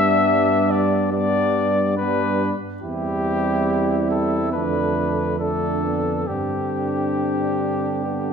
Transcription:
Already playing: tuba G2, trombone G3, french horn B3, flugelhorn D4, trumpet E5
0.71 trumpet D5
1.12 trombone G3, french horn B3, flugelhorn D4, trumpet D5
1.97 trombone G3, french horn B3, flugelhorn D4, trumpet B4
2.82 tuba E2, trombone G3, french horn C4, flugelhorn E4, trumpet G4
4.11 trumpet A4
4.53 tuba F2, trombone D3, french horn A3, flugelhorn D4, trumpet B4
5.39 trombone D3, french horn A3, flugelhorn D4, trumpet A4
5.84 french horn B3
6.27 tuba G2, trombone D3, french horn C4, flugelhorn D4, trumpet G4
8.04 trombone D3, french horn B3, flugelhorn D4

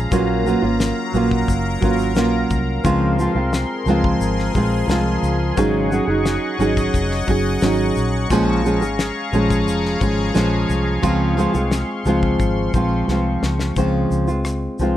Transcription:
Already playing: nylon-string guitar F3 G#3 C#4 G#4, analog synth pad F5
0.11 fingered electric bass A#1, nylon-string guitar A#2 F#3 A#3 C#4 F4, analog synth pad F#3 A#4 A#5, kick, shaker
0.46 nylon-string guitar F#3 A#3 C#4 F4, shaker
0.62 fingered electric bass G#1, nylon-string guitar A#3 C#4 F4
0.80 snare, shaker
1.13 fingered electric bass A#1, nylon-string guitar F#3 A#3 C#4 F4, shaker
1.31 kick
1.48 fingered electric bass F#1, kick, shaker
1.81 fingered electric bass G#1, nylon-string guitar F#3 A#3 C#4 F4, kick, shaker
1.99 shaker
2.15 fingered electric bass A#1, nylon-string guitar F#3 A#3 C#4 F4, snare, shaker
2.50 fingered electric bass C2, kick, shaker
2.84 fingered electric bass C#2, nylon-string guitar C#3 F3 G#3 C4 F4, analog synth pad G#4 C6, kick, shaker
3.19 nylon-string guitar F3 G#3 C4 F4, shaker
3.35 fingered electric bass C2, nylon-string guitar G#3 C4 F4
3.53 snare, shaker
3.86 fingered electric bass C#2, nylon-string guitar F3 G#3 C4, shaker
3.90 nylon-string guitar F4
4.04 kick
4.20 fingered electric bass G#1, shaker
4.39 snare
4.54 fingered electric bass A#1, nylon-string guitar F3 G#3 C4 F4, kick, shaker
4.88 fingered electric bass C2, nylon-string guitar F3 G#3 C4 F4, snare, shaker
5.22 fingered electric bass C#2, shaker
5.57 fingered electric bass G#1, nylon-string guitar G#2 C#3 F#3 C#4 D#4 G#4, analog synth pad D#5 F#5 C#6, kick, shaker
5.91 nylon-string guitar F#3 C#4 D#4 G#4, shaker
6.07 fingered electric bass F#1, nylon-string guitar F#3 C#4 D#4 G#4
6.26 snare, shaker
6.58 fingered electric bass G#1, nylon-string guitar F#3 C#4 D#4 G#4, shaker
6.77 kick, shaker
6.94 fingered electric bass F1, kick, shaker
7.12 snare
7.27 fingered electric bass F#1, nylon-string guitar F#3 C#4 D#4 G#4, kick, shaker
7.61 fingered electric bass G#1, nylon-string guitar F#3 C#4 D#4, snare, shaker
7.66 nylon-string guitar G#4
7.96 fingered electric bass A#1, shaker
8.30 fingered electric bass A#1, nylon-string guitar A#2 F3 G#3 C#4 G#4, analog synth pad G#4 F5 A#5, kick, shaker
8.64 nylon-string guitar F3 G#3 C#4 G#4, shaker
8.82 fingered electric bass G#1, nylon-string guitar G#3 C#4 G#4, shaker
8.99 snare, shaker
9.33 fingered electric bass A#1, nylon-string guitar F3 G#3 C#4 G#4, shaker
9.50 kick, shaker
9.67 fingered electric bass F1, shaker
9.85 snare
10.00 fingered electric bass G#1, nylon-string guitar F3 G#3 C#4 G#4, kick, shaker
10.34 fingered electric bass A#1, nylon-string guitar F3 G#3 C#4 G#4, snare, shaker
10.69 fingered electric bass C2, shaker
11.02 fingered electric bass C#2, nylon-string guitar C#3 F3 G#3 C4 F4, analog synth pad C6, kick, shaker
11.37 nylon-string guitar F3 G#3 C4 F4, shaker
11.54 fingered electric bass C2, nylon-string guitar G#3 C4 F4, shaker
11.71 snare, shaker
12.05 fingered electric bass C#2, nylon-string guitar F3 G#3 C4 F4, shaker
12.23 kick
12.39 fingered electric bass G#1, kick, shaker
12.74 fingered electric bass A#1, nylon-string guitar F3 G#3 C4 F4, kick, shaker
13.08 fingered electric bass C2, nylon-string guitar F3 G#3 C4, snare
13.12 nylon-string guitar F4
13.42 fingered electric bass C#2, snare
13.59 snare
13.76 fingered electric bass C#2, nylon-string guitar C#3 F3 G#3 C4 F4, kick, shaker
14.11 fingered electric bass C#2, shaker
14.28 nylon-string guitar G#3 C4 F4, shaker
14.45 cross-stick, shaker
14.79 fingered electric bass C2, nylon-string guitar F3 G#3 C4 F4, shaker

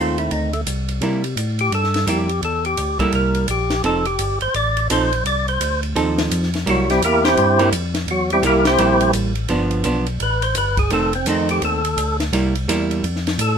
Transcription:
Already playing: tonewheel organ D#2, hollow-body jazz guitar D#3 A3 C4
0.00 tonewheel organ F4
0.18 tonewheel organ E4, ride
0.31 tonewheel organ D2 D#4, ride
0.53 tonewheel organ A3, ride
0.67 tonewheel organ C2, hi-hat pedal, ride
0.89 ride
1.01 tonewheel organ C3, hollow-body jazz guitar G3 A#3 E4, ride
1.24 ride
1.36 tonewheel organ A2, hi-hat pedal, ride
1.59 tonewheel organ G4, ride
1.71 tonewheel organ G2 A4, ride
1.84 snare
1.94 snare, ride
2.07 tonewheel organ F2 G4, hollow-body jazz guitar G3 A#3 E4, hi-hat pedal, ride
2.29 ride
2.42 tonewheel organ E2 A4, ride
2.65 tonewheel organ G4, ride
2.77 tonewheel organ D2, hi-hat pedal, ride
2.99 tonewheel organ D2 A4, hollow-body jazz guitar G3 A#3 E4, kick, ride
3.13 tonewheel organ C2 A#4, ride
3.35 ride
3.48 tonewheel organ A#1 G4, hi-hat pedal, ride
3.70 snare, ride
3.83 tonewheel organ F1 A4, hollow-body jazz guitar F3 C4 D#4 A4, ride
4.05 tonewheel organ G4, ride
4.19 tonewheel organ G1, hi-hat pedal, ride
4.41 tonewheel organ G1 C5, ride
4.54 tonewheel organ A1 D5, ride
4.77 ride
4.90 tonewheel organ A#1 C5, hollow-body jazz guitar F3 C4 D#4 A4, hi-hat pedal, ride
5.13 ride
5.25 tonewheel organ C2 D5, ride
5.48 tonewheel organ C5, ride
5.60 tonewheel organ D2, hi-hat pedal, ride
5.83 ride
5.96 tonewheel organ D#2, hollow-body jazz guitar F3 C4 D#4 A4, ride
6.18 snare, ride
6.31 tonewheel organ F2, hi-hat pedal, ride
6.43 snare
6.54 snare, ride
6.66 tonewheel organ C2 F#3 F#4, hollow-body jazz guitar G3 A#3 E4, ride
6.90 tonewheel organ G3 C4 E4 G4, snare, ride
7.02 tonewheel organ E2 A#3 E4 G4 A#4, hi-hat pedal, ride
7.25 tonewheel organ C4 E4 G4 C5, snare, ride
7.37 tonewheel organ G2, ride
7.59 hollow-body jazz guitar G3 A#3 E4, ride
7.72 tonewheel organ F2, hi-hat pedal, ride
7.94 snare, ride
8.07 tonewheel organ E2, ride
8.11 tonewheel organ F#3 F#4
8.30 tonewheel organ G3 C4 E4 G4, ride
8.42 tonewheel organ C2 A#4, hollow-body jazz guitar G3 A#3 E4, hi-hat pedal, ride
8.46 tonewheel organ A#3 E4 G4
8.65 tonewheel organ C4 E4 G4 C5, snare, ride
8.78 tonewheel organ A#1, hollow-body jazz guitar G3 A#3 E4, ride
9.01 ride
9.13 tonewheel organ A1, hi-hat pedal, ride
9.35 ride
9.48 tonewheel organ G1, hollow-body jazz guitar F3 B3 D4, ride
9.71 ride
9.84 tonewheel organ B1, hollow-body jazz guitar F3 B3 D4, hi-hat pedal, ride
10.06 ride
10.20 tonewheel organ A1 B4, ride
10.42 tonewheel organ C5, ride
10.55 tonewheel organ G1 B4, hi-hat pedal, ride
10.77 tonewheel organ G#4, kick, ride
10.90 tonewheel organ F1 A4, hollow-body jazz guitar D#3 A3 C4, ride
11.13 tonewheel organ C4, ride
11.25 tonewheel organ F2, hollow-body jazz guitar D#3 A3 C4, hi-hat pedal, ride
11.29 tonewheel organ D#4
11.49 tonewheel organ G4, ride
11.61 tonewheel organ D#2 A4, ride
11.85 ride
11.97 tonewheel organ D2, hi-hat pedal, ride
12.20 snare, ride
12.32 tonewheel organ C2, hollow-body jazz guitar G3 A#3 E4, ride
12.55 ride
12.68 tonewheel organ E2, hollow-body jazz guitar G3 A#3 E4, hi-hat pedal, ride
12.91 ride
13.03 tonewheel organ F2, ride
13.16 snare
13.27 snare, ride
13.38 tonewheel organ A2 A4, hi-hat pedal, ride

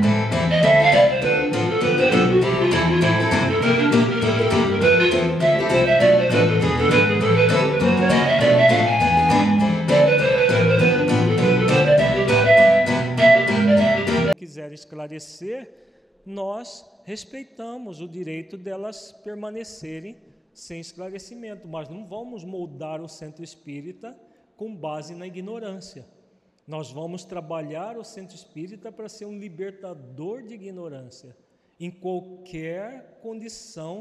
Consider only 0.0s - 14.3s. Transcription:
0.02 upright bass A2, steel-string acoustic guitar E3 G3 C4 E4 A4
0.31 upright bass E2, steel-string acoustic guitar E3 G3 C4 E4 A4
0.51 pan flute D#5
0.61 upright bass D2, steel-string acoustic guitar E3 G3 C4 E4 A4, pan flute E5
0.80 steel-string acoustic guitar C4 E4 A4, pan flute F5
0.92 upright bass C2, steel-string acoustic guitar E3 G3 C4 E4 A4, pan flute D5
1.09 pan flute C5
1.22 upright bass D2, steel-string acoustic guitar D3 F3 C4 D4 A4, pan flute B4
1.40 pan flute D4
1.51 upright bass A1, steel-string acoustic guitar D3 F3 C4 D4 A4, pan flute F4
1.69 pan flute A4, muted upright bass stroke
1.81 upright bass G1, steel-string acoustic guitar D3 F3 B3 D4 G4, pan flute B4
1.98 steel-string acoustic guitar B3 D4 G4, pan flute C5
2.11 upright bass B1, steel-string acoustic guitar D3 F3 B3 D4 G4, pan flute A4
2.29 pan flute F#4
2.41 upright bass C2, steel-string acoustic guitar C3 E3 G3 C4 E4 A4, pan flute G4
2.60 pan flute F4
2.71 upright bass E2, steel-string acoustic guitar C3 E3 G3 C4 E4 A4, pan flute E4
2.89 pan flute F4
3.01 upright bass A2, steel-string acoustic guitar C3 E3 G3 C4 E4 A4, pan flute E4
3.20 steel-string acoustic guitar G3 C4 E4 A4
3.31 upright bass G2, steel-string acoustic guitar C3 E3 G3 C4 E4 A4
3.48 pan flute A4, muted upright bass stroke
3.60 upright bass C3, steel-string acoustic guitar C3 G3 A#3 E4 G4, pan flute A#4
3.79 pan flute D4
3.90 upright bass A#2, steel-string acoustic guitar C3 G3 A#3 E4 G4, pan flute G4
4.09 pan flute A#4, muted upright bass stroke
4.21 upright bass A2, steel-string acoustic guitar C3 G3 A#3 E4 G4, pan flute A4
4.33 pan flute A#4
4.39 steel-string acoustic guitar A#3 E4 G4, pan flute A4
4.50 upright bass G2, steel-string acoustic guitar C3 G3 A#3 E4 G4, pan flute G4
4.70 pan flute A#4
4.81 upright bass F2, steel-string acoustic guitar F3 C4 E4 A4, pan flute B4
4.98 pan flute F4, muted upright bass stroke
5.11 upright bass E2, steel-string acoustic guitar F3 C4 E4 A4
5.40 upright bass D2, steel-string acoustic guitar F3 C4 E4 A4, pan flute E5
5.57 steel-string acoustic guitar C4 E4 A4, pan flute G4, muted upright bass stroke
5.69 upright bass C2, steel-string acoustic guitar F3 C4 E4 A4, pan flute C5
5.86 pan flute E5
6.00 upright bass B1, steel-string acoustic guitar B2 F3 A3 D4 A4, pan flute D5
6.19 pan flute C5
6.29 upright bass A1, steel-string acoustic guitar B2 F3 A3 D4 A4, pan flute B4
6.48 pan flute A4
6.60 upright bass E1, steel-string acoustic guitar E3 B3 D4 G#4, pan flute G#4
6.78 steel-string acoustic guitar B3 D4 G#4, pan flute A4
6.89 upright bass G#1, steel-string acoustic guitar E3 B3 D4 G#4, pan flute B4
7.08 pan flute G#4
7.19 upright bass A1, steel-string acoustic guitar E3 G3 C4 E4 A4, pan flute A4
7.36 pan flute B4
7.49 upright bass D2, steel-string acoustic guitar E3 G3 C4 E4 A4, pan flute A4
7.59 pan flute G4
7.71 pan flute B4
7.79 upright bass F#2, steel-string acoustic guitar C#3 E3 A#3 C#4 F#4, pan flute C5
7.97 steel-string acoustic guitar A#3 C#4 F#4, pan flute C#5
8.09 upright bass C#3, steel-string acoustic guitar C#3 E3 A#3 C#4 F#4, pan flute D#5
8.27 pan flute E5
8.39 upright bass B2, steel-string acoustic guitar B2 F3 A3 D4 A4, pan flute D5
8.57 pan flute E5
8.68 upright bass A2, steel-string acoustic guitar B2 F3 A3 D4 A4, pan flute F5
8.86 pan flute G#5
8.98 upright bass E2, steel-string acoustic guitar E3 B3 D4 G#4
9.17 steel-string acoustic guitar B3 D4 G#4
9.29 upright bass G#2, steel-string acoustic guitar E3 B3 D4 G#4
9.58 upright bass E2, steel-string acoustic guitar E3 G3 C4 E4 A4
9.88 upright bass D2, steel-string acoustic guitar E3 G3 C4 E4 A4, pan flute D5
10.06 pan flute B4
10.18 upright bass C2, steel-string acoustic guitar E3 G3 C4 E4 A4, pan flute C5
10.37 pan flute B4
10.49 upright bass A1, steel-string acoustic guitar E3 G3 C4 E4 A4, pan flute A#4
10.68 pan flute C5
10.78 upright bass G1, steel-string acoustic guitar D3 F3 B3 D4 G4, pan flute B4
10.97 pan flute D4
11.08 upright bass A1, steel-string acoustic guitar D3 F3 B3 D4 G4, pan flute F4
11.27 pan flute A4
11.37 upright bass B1, steel-string acoustic guitar D3 F3 B3 D4 G4, pan flute B4
11.57 pan flute A4
11.68 upright bass D2, steel-string acoustic guitar D3 F3 B3 D4 G4, pan flute C5
11.85 pan flute D5
11.98 upright bass C2, steel-string acoustic guitar C3 G3 B3 E4 G4, pan flute E5
12.15 pan flute G4
12.27 upright bass A2, steel-string acoustic guitar C3 G3 B3 E4 G4, pan flute B4
12.45 pan flute E5
12.57 upright bass G2, steel-string acoustic guitar C3 G3 B3 E4 G4
12.86 upright bass B2, steel-string acoustic guitar C3 G3 B3 E4 G4
13.17 upright bass C3, steel-string acoustic guitar C3 G3 A#3 E4 G4, pan flute E5
13.36 pan flute G4
13.46 upright bass G#2, steel-string acoustic guitar C3 G3 A#3 E4 G4, pan flute A#4
13.66 pan flute D5
13.77 upright bass G2, steel-string acoustic guitar C3 G3 A#3 E4 G4, pan flute E5
13.96 pan flute G4
14.07 upright bass E2, steel-string acoustic guitar C3 G3 A#3 E4 G4, pan flute A#4
14.26 pan flute D5

